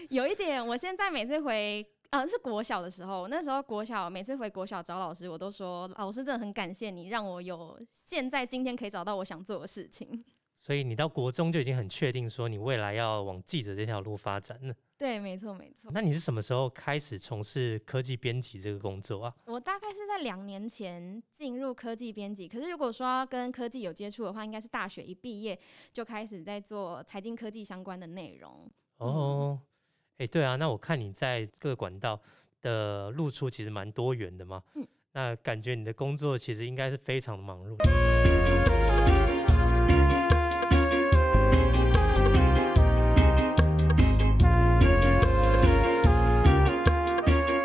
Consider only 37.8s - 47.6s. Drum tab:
CC |x---------------|----------------|----------------|
HH |x-xxxxx-x-xxxxox|x-xxxxx-x-xxxxox|x-xxxxx-x-xxxxox|
SD |----r-------r---|----r-------r---|----r-------r---|
BD |o-o-o-o-o-o-o-o-|o-o-o-o-o-o-o-o-|o-o-o-o-o-o-o-o-|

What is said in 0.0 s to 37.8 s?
有一点，我现在每次回，呃，是国小的时候，那时候国小每次回国小找老师，我都说，老师真的很感谢你，让我有现在今天可以找到我想做的事情。所以你到国中就已经很确定说你未来要往记者这条路发展了。对，没错，没错。那你是什么时候开始从事科技编辑这个工作啊？我大概是在两年前进入科技编辑。可是如果说跟科技有接触的话，应该是大学一毕业就开始在做财经科技相关的内容。哦，哎，对啊，那我看你在各个管道的露出其实蛮多元的嘛。嗯。那感觉你的工作其实应该是非常的忙碌。